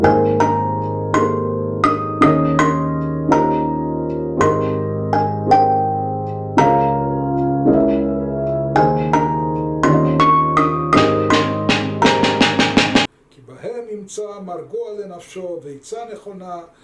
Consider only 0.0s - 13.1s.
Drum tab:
SD |------------|------------|------------|------------|

SD |------------|o-o-o-oooooo|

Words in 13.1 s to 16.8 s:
כי בהם ימצא מרגוע לנפשו ועצה נכונה